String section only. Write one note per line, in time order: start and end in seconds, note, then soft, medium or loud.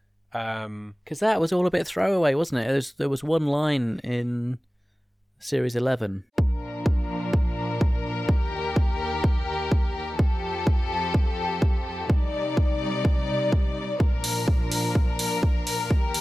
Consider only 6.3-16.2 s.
6.38 8.27 A#2 medium
6.38 8.27 F3 medium
6.38 8.27 D4 medium
6.38 10.15 A#4 medium
8.29 10.17 D#2 medium
8.29 10.17 D#3 medium
8.29 10.17 G4 medium
10.19 12.08 F2 medium
10.19 12.08 F3 medium
10.19 12.08 G4 medium
10.19 12.08 A4 medium
12.10 13.98 C3 medium
12.10 13.98 G3 medium
12.10 13.98 D#4 medium
12.10 13.98 D5 medium
14.00 15.89 A#2 medium
14.00 15.89 F3 medium
14.00 15.89 D4 medium
14.00 16.21 A#4 medium
15.90 16.21 D#2 medium
15.90 16.21 D#3 medium
15.90 16.21 G4 medium